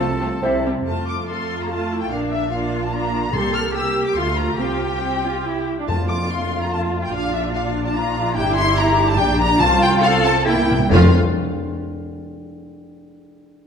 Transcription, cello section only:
Already playing: C3
0.43 C3
1.29 A4
1.70 F4
2.11 D4
2.52 F4
3.33 A4
3.74 G4
4.16 F4
4.59 G4
5.88 F4
7.14 D4
7.95 F4
8.36 E4
9.18 D4
9.60 F4
10.03 A4
10.47 E4
10.92 F2

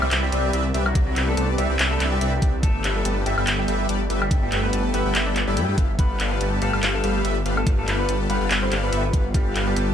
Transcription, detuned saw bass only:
0.02 C2
0.11 C2
0.32 C2
0.53 C2
0.74 C2
0.95 C2
1.16 C2
1.37 C2
1.58 C2
1.70 C2
1.79 C2
2.00 C2
2.21 C2
2.42 C2
2.63 G1
2.84 G1
3.05 G1
3.26 G1
3.38 G1
3.47 G1
3.68 G1
3.89 G1
4.10 G1
4.31 G1
4.52 G1
4.73 G1
4.94 G1
5.06 G1
5.15 G1
5.48 G1
5.57 G2
5.69 G2
5.78 G1
5.99 G1
6.20 G1
6.41 G1
6.62 G1
6.73 G1
6.83 G1
7.04 G1
7.25 G1
7.46 G1
7.67 G1
7.88 G1
8.09 G1
8.29 G1
8.41 G1
8.51 G1
8.71 G1
8.92 G1
9.13 G1
9.34 G1
9.55 G1
9.76 G1

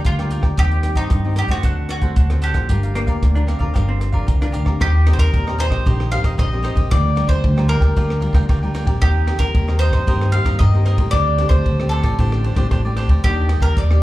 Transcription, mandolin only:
0.06 F4
0.59 G4
0.97 D#4
1.38 G4
1.51 F#4
1.90 F#4
2.44 G4
4.82 G4
5.13 C5
5.19 A#4
5.60 C5
6.12 F5
6.39 D#5
6.91 D5
7.29 C5
7.69 A#4
9.02 G4
9.39 A#4
9.79 C5
10.32 F5
10.59 D#5
11.11 D5
11.49 C5
11.89 A4
13.24 G4
13.62 A#4
13.78 D5

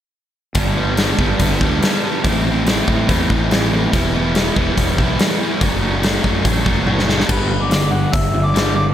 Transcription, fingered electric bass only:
0.55 G1
1.19 G1
1.40 G1
1.61 D2
2.25 A1
2.88 A2
3.09 E2
3.30 A1
3.93 E1
4.57 E1
4.78 E1
4.99 B1
5.62 F#1
6.25 F#2
6.45 A1
6.66 F#1
7.30 G1
8.14 G1

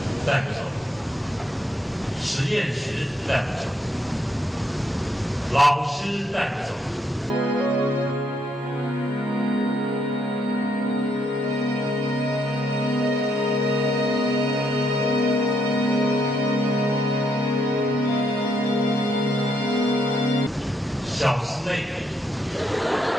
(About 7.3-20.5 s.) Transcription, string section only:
Already playing: C#3 G#3 B3 F4 D#5
8.08 C#3
8.63 B3
9.03 G#3
10.97 A#4
11.46 D#5
18.08 F5

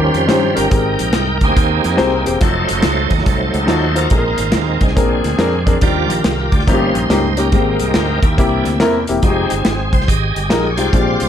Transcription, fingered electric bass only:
Already playing: D#2
0.15 F2
0.29 G2
0.58 G1
0.71 G#1
1.00 A#1
1.15 C2
1.42 D2
1.57 D#2
1.85 F2
2.00 C2
2.27 E1
2.41 F1
2.71 F#1
2.85 C#2
3.11 D#2
3.26 C2
3.54 C#2
3.70 D#2
4.11 A#1
4.38 G#1
4.54 D#2
4.81 C2
4.97 A#1
5.25 D2
5.39 F2
5.82 D#2
6.10 A#1
6.25 C2
6.52 D2
6.68 G1
6.95 A#1
7.10 C#2
7.53 G#1
7.81 C2
7.96 D2
8.23 D#2
8.38 C2
8.66 D2
8.82 E2
9.10 E1
9.23 F1
9.52 G1
9.66 G#1
9.93 C2
10.09 G#1
10.36 G1
10.52 A#1
10.80 C2
10.93 A#1
11.22 C2

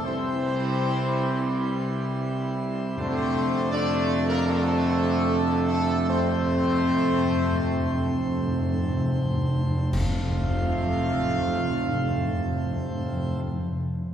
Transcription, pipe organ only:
Already playing: C3 C5
0.05 G3 E4
2.97 C3 A3 D4 C5
6.10 C4
9.93 C3 A3 C4 C5

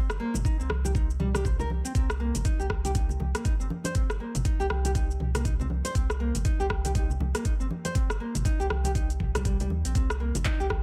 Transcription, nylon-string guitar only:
0.20 A#3
0.45 D#4
0.60 C4
0.85 G4
0.95 D#4
1.20 G3
1.35 G4
1.45 C5
1.60 A#4
1.85 C4
1.95 C4
2.20 A#3
2.45 D#4
2.60 G4
2.85 G4
2.95 D#4
3.35 A#3
3.45 D#4
3.60 C4
3.85 C5
3.95 C4
4.20 A#3
4.45 D#4
4.60 G4
4.85 G4
4.95 D#4
5.35 A#3
5.45 D#4
5.60 C4
5.85 C5
5.95 C4
6.20 A#3
6.45 D#4
6.60 G4
6.85 G4
6.95 D#4
7.35 A#3
7.45 D#4
7.60 C4
7.85 C5
7.95 C4
8.20 A#3
8.45 D#4
8.60 G4
8.85 G4
8.95 D#4
9.35 G3
9.45 G3
9.60 G3
9.85 C4
9.95 C4
10.20 A#3
10.45 D#4
10.60 G4

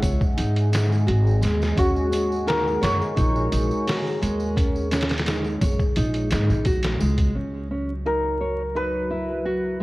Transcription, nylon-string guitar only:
0.03 C#5
0.37 D#4
0.72 D#4
1.07 F#4
1.41 G#3
1.76 C#4
2.12 C#4
2.46 D#4
2.81 C#5
3.16 D#4
3.52 D#4
3.87 F#4
4.21 G#3
4.56 C#4
4.91 C#4
5.27 D#4
5.62 C#5
5.97 D#4
6.31 D#4
6.66 F#4
7.01 G#3
7.35 C#4
7.71 C#4
8.06 D#4
8.41 C#5
8.75 D#4
9.11 E4
9.45 F#4

